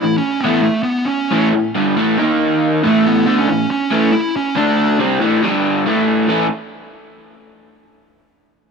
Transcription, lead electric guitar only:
Already playing: E4
0.18 C#4
0.40 B3
0.63 A3
0.83 B3
1.05 C#4
2.87 A3
3.06 B3
3.39 C#4
3.71 C#4
4.13 E4
4.36 C#4
4.57 D4

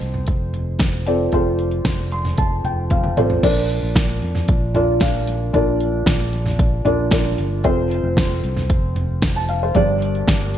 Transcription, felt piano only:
Already playing: C4 F4 A4 C5 D#5
1.06 C4 F4 A4 D5
1.33 C4 F4 A4 C5
2.12 C6
2.38 A5
2.65 G5
2.91 F5
3.17 C4 F4 A4 C5 D5
3.43 A#2 D4 F4 A#4 D5
4.74 D4 F4 A#4 D5
5.01 D4 F4 A#4 F5
5.53 A#2 D4 F4 A#4 D5
6.85 D4 F4 A#4 D5
7.11 D4 F4 A#4 D5
7.64 C4 F4 A4 C5
9.36 A5
9.49 F5
9.63 C5
9.75 G2 D4 G4 A#4 D5

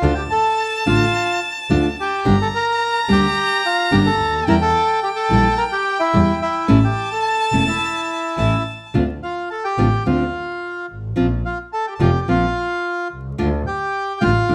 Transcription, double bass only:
0.02 D2
0.86 A1
1.70 D2
2.25 G1
3.08 D2
3.91 G1
4.19 D2
4.47 E2
5.30 A#1
6.13 E2
6.69 A1
7.52 E1
8.37 A1
8.94 D2
9.78 A1
10.06 D2
10.89 G#1
11.17 A#1
12.00 F1
12.28 A#1
13.11 C2
13.39 D2
14.22 A1
14.50 D2

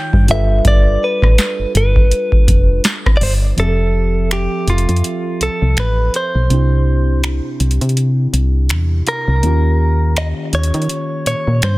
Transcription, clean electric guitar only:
Already playing: G5
0.31 E5
0.68 D5
1.04 B4
1.77 B4
3.17 D5
3.23 C5
3.60 A4
4.33 G4
4.70 F4
5.43 A4
5.80 B4
6.16 C5
9.08 A#4
10.18 D#5
10.55 C#5
11.27 C#5
11.64 C5

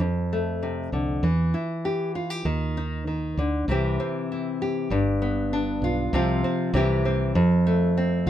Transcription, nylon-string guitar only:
0.00 F2
0.33 A3
0.63 C3
0.93 D3
1.23 E3
1.54 E4
1.85 G4
2.15 F4
2.30 G4
2.45 D#3
2.77 D#4
3.07 D#3
3.38 D3
3.69 C3 E3 C4 E4 G4
4.00 C4
4.32 E4
4.62 G4
4.91 G2
5.22 B3
5.53 D4
5.84 F4
6.13 C3 F3 C4 F4
6.44 C4
6.74 C3 E3 C4 E4 G4
7.05 C4
7.35 F2
7.67 A3
7.97 C4

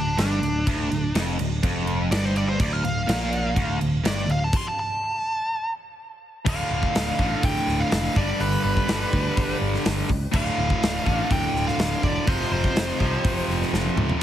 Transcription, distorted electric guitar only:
Already playing: D2
0.17 G2
0.41 D2
0.66 D2
0.90 D2
1.14 F2
1.39 D2
1.63 F2
2.11 G2
2.60 D2
2.84 D2
3.07 A#2
3.56 D2
3.81 D2
4.04 G2
4.27 D2
6.45 D2 A2 D3
7.17 D2 A2 D3
8.15 G2 D3 G3
8.88 G2 D3 G3
10.32 D2 A2 D3
11.04 D2 A2 D3
12.26 F2 C3 F3
12.99 F2 C3 F3
14.19 D2

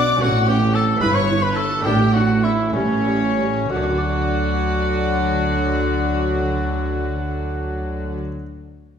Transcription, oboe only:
Already playing: D5
0.21 F#4
0.48 G4
0.74 A4
1.01 B4
1.15 C#5
1.42 B4
1.56 A4
1.85 G4
2.14 F#4
2.44 E4
2.74 C#4
3.70 F#4

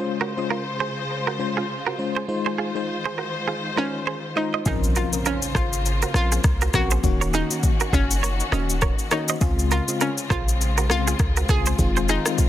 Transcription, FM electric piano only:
Already playing: G#3 C#4 F4 C5
0.37 G#3 C#4 F4 C5
1.39 G#3 C#4 F4 C5
1.98 G#3 C#4 F4 C5
2.28 G#3 D#4 F4 C5
2.75 G#3 D#4 F4 C5
3.76 G#3 D#4 F4 C5
4.36 G#3 D#4 F4 C5
4.65 F3 C4 C#4 A#4
5.13 F3 C4 C#4 A#4
6.14 F3 C4 C#4 A#4
6.73 F3 C4 C#4 A#4
7.03 D#3 A#3 C#4 F#4
7.50 D#3 A#3 C#4 F#4
8.52 D#3 A#3 C#4 F#4
9.11 D#3 A#3 C#4 F#4
9.41 C#3 G#3 C4 F4
9.88 C#3 G#3 C4 F4
10.89 C#3 G#3 C4 F4
11.49 C#3 G#3 C4 F4
11.78 D#3 G#3 C4 F4
12.25 D#3 G#3 C4 F4

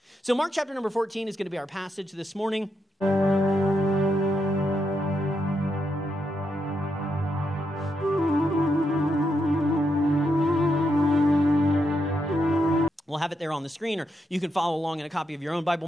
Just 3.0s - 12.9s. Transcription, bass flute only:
Already playing: G3
8.02 G4
8.18 E4
8.29 D4
8.40 E4
8.50 E4 G4
8.67 D4
8.75 E4
8.83 D4
8.91 E4
9.00 D4
9.08 E4
9.14 D4
9.23 E4
9.32 D4
9.39 E4
9.46 D4
9.54 E4
9.61 D4
9.70 E4
9.77 D4
10.26 E4
10.89 D4
12.29 E4 G4

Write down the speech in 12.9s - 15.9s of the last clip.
We'll have it there on the screen, or you can follow along in a copy of your own Bible.